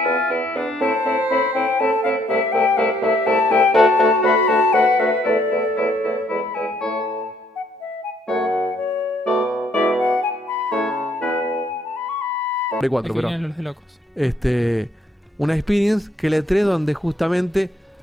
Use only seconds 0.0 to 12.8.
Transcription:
0.00 0.53 E5 loud
0.00 0.30 G#5 medium
0.04 0.16 E2 medium
0.04 0.17 B3 medium
0.04 0.32 F4 medium
0.30 0.42 E2 medium
0.30 0.41 B3 medium
0.30 0.58 E4 medium
0.55 0.66 E2 medium
0.55 0.67 B3 medium
0.55 0.81 D4 medium
0.80 0.92 A2 medium
0.80 0.92 C4 medium
0.80 0.93 E4 medium
0.80 1.76 C5 loud
0.80 1.27 A5 medium
1.05 1.17 A2 medium
1.05 1.17 C4 medium
1.05 1.17 E4 medium
1.30 1.42 A2 medium
1.30 1.42 C4 medium
1.30 1.42 E4 medium
1.30 1.54 B5 medium
1.54 1.66 A2 medium
1.54 1.66 C4 medium
1.54 1.66 E4 medium
1.54 1.81 G5 medium
1.80 1.91 A2 medium
1.80 1.91 C4 medium
1.80 1.91 E4 medium
1.80 2.28 A4 medium
1.80 2.03 A5 loud
2.03 2.16 A2 medium
2.03 2.16 C4 medium
2.03 2.16 E4 medium
2.03 2.09 F5 loud
2.28 2.40 C2 medium
2.28 2.40 A3 medium
2.28 2.40 E4 medium
2.28 3.72 G4 medium
2.28 2.54 E5 loud
2.52 2.65 C2 medium
2.52 2.64 A3 medium
2.52 2.65 E4 medium
2.52 2.78 G5 loud
2.77 2.89 C2 medium
2.77 2.88 A3 medium
2.77 2.89 E4 medium
2.77 3.01 F5 loud
3.02 3.13 C2 medium
3.02 3.13 A3 medium
3.02 3.14 E4 medium
3.02 3.28 E5 loud
3.26 3.38 C2 medium
3.26 3.37 A3 medium
3.26 3.38 E4 medium
3.26 3.53 A5 loud
3.50 3.62 C2 medium
3.50 3.61 A3 medium
3.50 3.62 E4 medium
3.50 3.74 G5 loud
3.74 3.86 D2 loud
3.74 3.86 A3 loud
3.74 4.76 F#4 loud
3.74 3.86 F#4 loud
3.74 4.23 A5 loud
3.99 4.10 D2 medium
3.99 4.11 A3 loud
3.99 4.10 F#4 medium
4.23 4.35 D2 loud
4.23 4.35 A3 loud
4.23 4.34 F#4 medium
4.23 4.49 B5 loud
4.48 4.60 D2 medium
4.48 4.60 A3 medium
4.48 4.59 F#4 medium
4.48 4.75 A5 loud
4.73 4.85 D2 medium
4.73 4.85 A3 medium
4.73 4.85 F#4 medium
4.73 5.27 B4 loud
4.73 5.01 F#5 loud
4.99 5.11 D2 medium
4.99 5.11 A3 medium
4.99 5.11 F#4 medium
4.99 5.24 E5 loud
5.24 5.38 E2 medium
5.24 5.37 A3 medium
5.24 5.36 E4 medium
5.24 6.56 A4 medium
5.24 5.78 D5 medium
5.51 5.64 E2 medium
5.51 5.63 A3 medium
5.51 5.63 E4 medium
5.76 5.90 E2 medium
5.76 5.89 A3 medium
5.76 5.88 E4 medium
5.76 6.29 C#5 medium
6.04 6.16 E2 medium
6.04 6.16 A3 medium
6.04 6.15 E4 medium
6.28 6.42 E2 medium
6.28 6.41 G#3 medium
6.28 6.40 E4 medium
6.28 6.56 B5 medium
6.54 6.67 E2 medium
6.54 6.67 G#3 soft
6.54 6.66 E4 soft
6.54 6.82 G#5 medium
6.80 7.23 A2 medium
6.80 6.99 A3 soft
6.80 6.99 E4 soft
6.80 6.98 C#5 medium
6.80 7.28 A5 medium
7.56 7.62 F#5 medium
7.80 8.03 E5 medium
8.04 8.10 G#5 medium
8.28 8.70 F#2 medium
8.28 8.45 A3 medium
8.28 8.45 F#4 medium
8.28 8.45 C#5 medium
8.28 8.77 F#5 medium
8.77 9.25 C#5 medium
9.26 9.67 B2 medium
9.26 9.43 A3 medium
9.26 9.43 F#4 medium
9.26 9.43 D5 medium
9.74 10.15 B2 medium
9.74 9.91 G#3 medium
9.74 9.91 E4 medium
9.74 9.91 D5 medium
9.74 9.97 E5 medium
9.99 10.23 F#5 medium
10.23 10.29 G#5 medium
10.48 10.74 B5 medium
10.72 11.13 C#3 medium
10.72 10.89 A3 medium
10.72 10.89 E4 medium
10.72 10.89 C#5 medium
10.72 11.23 A5 medium
11.21 11.63 E2 medium
11.21 11.40 B3 medium
11.21 11.39 E4 medium
11.21 11.39 B4 medium
11.21 11.84 G#5 medium
11.85 11.98 A5 medium
11.97 12.10 B5 medium
12.09 12.23 C#6 medium
12.21 12.73 B5 medium
12.71 12.81 A2 medium
12.71 12.81 A3 medium
12.71 12.81 E4 medium
12.71 12.81 C#5 medium
12.71 12.81 A5 medium

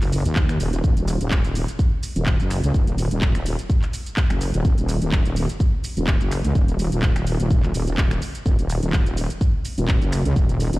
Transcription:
0.01 0.23 F#1 loud
0.01 clap soft
0.01 open hi-hat medium
0.01 shaker soft
0.12 open hi-hat loud
0.12 shaker medium
0.25 0.34 D#2 medium
0.25 closed hi-hat medium
0.25 shaker soft
0.36 0.58 D#2 medium
0.36 kick loud
0.36 clap loud
0.36 shaker soft
0.49 finger snap medium
0.49 closed hi-hat soft
0.49 shaker soft
0.60 0.82 D#1 medium
0.60 open hi-hat loud
0.60 shaker medium
0.73 closed hi-hat medium
0.73 shaker soft
0.84 0.95 D#1 loud
0.84 kick loud
0.84 shaker soft
0.97 1.19 D#1 loud
0.97 closed hi-hat medium
0.97 shaker soft
1.08 open hi-hat loud
1.08 shaker medium
1.21 1.42 D#1 medium
1.21 closed hi-hat medium
1.21 shaker soft
1.31 kick loud
1.31 clap loud
1.31 shaker soft
1.44 1.66 D#1 medium
1.44 closed hi-hat medium
1.44 shaker soft
1.55 open hi-hat loud
1.55 shaker medium
1.68 closed hi-hat medium
1.68 shaker soft
1.79 kick loud
1.79 shaker soft
2.03 open hi-hat loud
2.03 shaker medium
2.16 2.38 D#1 loud
2.16 closed hi-hat medium
2.16 shaker soft
2.26 kick loud
2.26 clap loud
2.26 shaker soft
2.40 2.61 F#1 loud
2.40 closed hi-hat soft
2.40 shaker soft
2.50 finger snap medium
2.50 open hi-hat loud
2.50 shaker medium
2.64 2.73 C#2 loud
2.64 closed hi-hat medium
2.64 shaker soft
2.74 3.09 D#1 medium
2.74 kick loud
2.74 shaker soft
2.87 closed hi-hat medium
2.87 shaker soft
2.98 open hi-hat loud
2.98 shaker medium
3.11 3.33 D#1 medium
3.11 closed hi-hat medium
3.11 shaker soft
3.21 kick loud
3.21 clap loud
3.21 shaker soft
3.35 3.57 D#1 medium
3.35 finger snap medium
3.35 closed hi-hat medium
3.35 shaker soft
3.46 open hi-hat loud
3.46 shaker medium
3.59 closed hi-hat medium
3.59 shaker soft
3.70 kick loud
3.70 shaker soft
3.82 clap soft
3.82 shaker soft
3.93 open hi-hat loud
3.93 shaker medium
4.06 closed hi-hat medium
4.06 shaker soft
4.17 kick loud
4.17 clap loud
4.17 shaker soft
4.30 4.52 F#1 medium
4.30 finger snap medium
4.30 closed hi-hat soft
4.30 shaker soft
4.41 open hi-hat loud
4.41 shaker medium
4.54 4.63 D#1 medium
4.54 closed hi-hat medium
4.54 shaker soft
4.65 4.76 D#1 loud
4.65 kick loud
4.65 shaker soft
4.78 5.00 D#1 loud
4.78 closed hi-hat medium
4.78 shaker soft
4.89 open hi-hat loud
4.89 shaker medium
5.02 5.23 D#1 loud
5.02 closed hi-hat medium
5.02 shaker soft
5.12 kick loud
5.12 clap loud
5.12 shaker soft
5.25 5.47 D#1 loud
5.25 closed hi-hat soft
5.25 shaker soft
5.36 open hi-hat loud
5.36 shaker medium
5.49 closed hi-hat medium
5.49 shaker soft
5.60 kick loud
5.60 shaker soft
5.84 open hi-hat loud
5.84 shaker medium
5.97 6.19 D#1 loud
5.97 closed hi-hat medium
5.97 shaker soft
6.07 kick loud
6.07 clap loud
6.07 shaker soft
6.21 6.42 F#1 medium
6.21 closed hi-hat soft
6.21 shaker soft
6.31 finger snap medium
6.31 open hi-hat loud
6.31 shaker medium
6.45 6.54 C#2 medium
6.45 closed hi-hat medium
6.45 shaker soft
6.55 6.90 D#1 loud
6.55 kick loud
6.55 shaker soft
6.68 closed hi-hat soft
6.68 shaker soft
6.79 open hi-hat loud
6.79 shaker medium
6.92 7.14 D#1 medium
6.92 closed hi-hat medium
6.92 shaker soft
7.02 kick loud
7.02 clap loud
7.02 shaker soft
7.16 7.38 D#1 medium
7.16 finger snap medium
7.16 closed hi-hat medium
7.16 shaker soft
7.27 open hi-hat loud
7.27 shaker medium
7.40 7.61 D#1 loud
7.40 closed hi-hat medium
7.40 shaker soft
7.51 kick loud
7.51 shaker soft
7.63 7.73 D#1 loud
7.63 clap soft
7.63 shaker soft
7.74 8.20 D#1 loud
7.74 open hi-hat loud
7.74 shaker medium
7.87 closed hi-hat medium
7.87 shaker soft
7.98 kick loud
7.98 clap loud
7.98 shaker soft
8.11 finger snap medium
8.11 closed hi-hat soft
8.11 shaker soft
8.22 open hi-hat loud
8.22 shaker medium
8.35 closed hi-hat medium
8.35 shaker soft
8.46 8.57 D#1 loud
8.46 kick loud
8.46 shaker soft
8.59 8.81 D#1 loud
8.59 closed hi-hat medium
8.59 shaker soft
8.70 open hi-hat loud
8.70 shaker medium
8.83 9.04 D#1 loud
8.83 closed hi-hat medium
8.83 shaker soft
8.93 kick loud
8.93 clap loud
8.93 shaker soft
9.06 9.28 D#1 loud
9.06 closed hi-hat medium
9.06 shaker soft
9.17 open hi-hat loud
9.17 shaker medium
9.30 closed hi-hat medium
9.30 shaker soft
9.41 kick loud
9.41 shaker soft
9.65 open hi-hat loud
9.65 shaker medium
9.78 10.00 D#1 loud
9.78 closed hi-hat medium
9.78 shaker soft
9.88 kick loud
9.88 clap loud
9.88 shaker soft
10.02 10.23 F#1 loud
10.02 closed hi-hat soft
10.02 shaker soft
10.12 finger snap medium
10.12 open hi-hat loud
10.12 shaker medium
10.25 10.34 C#2 loud
10.25 closed hi-hat medium
10.25 shaker soft
10.36 10.71 D#1 medium
10.36 kick loud
10.36 shaker medium
10.49 closed hi-hat medium
10.49 shaker soft
10.60 open hi-hat loud
10.60 shaker medium
10.73 10.79 D#1 loud
10.73 closed hi-hat medium
10.73 shaker soft

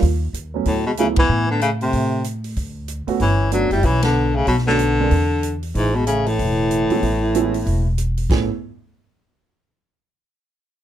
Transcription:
0.02 0.32 D#2 medium
0.02 kick soft
0.02 open hi-hat soft
0.33 0.63 D#2 medium
0.33 closed hi-hat soft
0.54 0.65 F#3 medium
0.54 0.65 A3 medium
0.54 0.66 B3 medium
0.54 0.66 C#4 medium
0.65 1.13 D2 medium
0.65 0.85 A2 medium
0.65 0.84 F#3 medium
0.65 kick soft
0.65 open hi-hat soft
0.86 0.92 B2 medium
0.86 0.92 G#3 medium
0.97 1.07 C#3 medium
0.97 1.16 F#3 medium
0.97 1.08 A3 medium
0.97 1.16 A3 medium
0.97 1.16 B3 medium
0.97 1.16 E4 medium
0.97 closed hi-hat medium
1.16 1.29 C#2 medium
1.16 1.48 E3 loud
1.16 1.47 B3 medium
1.16 kick medium
1.16 ride medium
1.29 1.90 A2 medium
1.50 1.61 D3 medium
1.50 1.61 B3 medium
1.61 1.71 C#3 medium
1.61 1.71 A3 medium
1.61 closed hi-hat soft
1.81 2.23 C3 medium
1.81 2.23 A3 medium
1.81 open hi-hat soft
1.93 2.54 A2 medium
1.93 kick soft
1.93 open hi-hat soft
2.24 closed hi-hat medium
2.44 open hi-hat soft
2.56 3.04 D2 medium
2.56 kick soft
2.56 open hi-hat soft
2.88 closed hi-hat medium
3.07 3.19 A3 medium
3.07 3.19 B3 medium
3.07 3.19 C#4 medium
3.07 3.20 F#4 medium
3.07 muted upright bass stroke soft
3.07 open hi-hat soft
3.20 3.68 G1 medium
3.20 3.51 E3 medium
3.20 3.50 C#4 medium
3.20 kick soft
3.20 open hi-hat soft
3.52 3.71 F#3 medium
3.52 3.69 A3 medium
3.52 3.70 B3 medium
3.52 3.70 C#4 medium
3.52 3.70 D4 medium
3.52 3.70 F#4 medium
3.52 closed hi-hat medium
3.71 3.83 F#1 medium
3.71 3.87 G3 medium
3.71 3.85 E4 medium
3.71 open hi-hat soft
3.83 4.44 B1 medium
3.83 4.03 E3 loud
3.83 4.03 C#4 medium
3.83 kick soft
3.83 open hi-hat soft
4.02 4.37 D3 medium
4.02 4.36 B3 medium
4.02 snare medium
4.02 ride medium
4.34 4.47 C#3 medium
4.34 4.46 A3 medium
4.47 5.08 B1 medium
4.47 4.56 B2 medium
4.47 4.56 F#3 medium
4.47 kick soft
4.47 open hi-hat soft
4.58 snare soft
4.66 5.59 D3 medium
4.66 4.79 A3 medium
4.66 5.08 B3 medium
4.66 4.79 C#4 medium
4.66 4.79 D4 medium
4.66 4.79 F#4 medium
4.66 snare soft
4.79 closed hi-hat soft
5.00 5.10 G#3 medium
5.00 5.11 C4 medium
5.00 5.11 D4 medium
5.00 5.11 A#4 medium
5.11 5.72 E2 medium
5.11 kick soft
5.11 open hi-hat soft
5.43 closed hi-hat soft
5.63 open hi-hat soft
5.75 6.35 A1 medium
5.75 5.97 G#2 medium
5.75 5.97 E3 medium
5.75 kick soft
5.75 open hi-hat soft
5.95 6.06 B2 medium
5.95 6.07 G#3 medium
6.07 6.29 C#3 medium
6.07 6.30 A3 medium
6.07 closed hi-hat medium
6.26 7.98 A2 medium
6.26 7.99 E3 medium
6.26 open hi-hat soft
6.39 6.86 E1 medium
6.39 kick soft
6.39 open hi-hat soft
6.71 closed hi-hat soft
6.90 7.01 G#3 medium
6.90 7.01 B3 medium
6.90 7.02 C#4 medium
6.90 7.02 E4 medium
6.90 muted upright bass stroke soft
6.90 open hi-hat soft
7.02 7.63 A1 medium
7.02 kick soft
7.02 open hi-hat soft
7.34 7.52 G#3 medium
7.34 7.52 B3 medium
7.34 7.52 C#4 medium
7.34 7.52 E4 medium
7.34 closed hi-hat medium
7.54 open hi-hat soft
7.66 8.26 E1 medium
7.66 kick soft
7.66 open hi-hat soft
7.98 closed hi-hat medium
8.17 open hi-hat soft
8.29 8.48 A1 medium
8.29 8.48 A3 medium
8.29 8.48 B3 medium
8.29 8.48 C#4 medium
8.29 8.48 E4 medium
8.29 8.48 G#4 medium
8.29 kick medium
8.29 snare medium
8.29 crash medium

